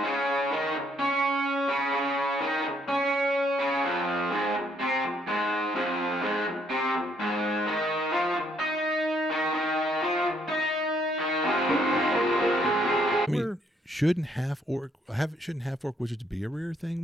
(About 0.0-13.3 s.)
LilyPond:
<<
  \new Staff \with { instrumentName = "Electric slide guitar" } { \time 4/4 \key f \minor \tempo 4 = 126 r1 | r1 | r1 | r1 |
r1 | r1 | r8 <ees' c''>8 <ees' c''>8 <f' bes'>8 <f' bes'>8 <c' aes'>8 <c' aes'>8 aes'8 | }
  \new Staff \with { instrumentName = "Overdriven electric guitar" } { \clef bass \time 4/4 \key f \minor <des des'>4 <ees ees'>8 des8 <des' des''>4. <des des'>8 | <des des'>4 <ees ees'>8 des8 <des' des''>4. <des des'>8 | <f, f>4 <aes, aes>8 f,8 <c c'>8 f,8 <aes, aes>4 | <f, f>4 <aes, aes>8 f,8 <c c'>8 f,8 <aes, aes>4 |
<ees ees'>4 <f f'>8 ees8 <ees' ees''>4. <ees ees'>8 | <ees ees'>4 <f f'>8 ees8 <ees' ees''>4. <ees ees'>8 | <f, c f aes c' f'>8 <f aes c' f'>8 <f aes c' f'>8 <f, c f aes c' f'>8 <f aes c' f'>8 <f aes c' f'>8 <f, c f aes c' f'>8 <f aes c' f'>8 | }
>>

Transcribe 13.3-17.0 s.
I we're mean, shouldn't half orc have shouldn't half orc wizards be a rare thing?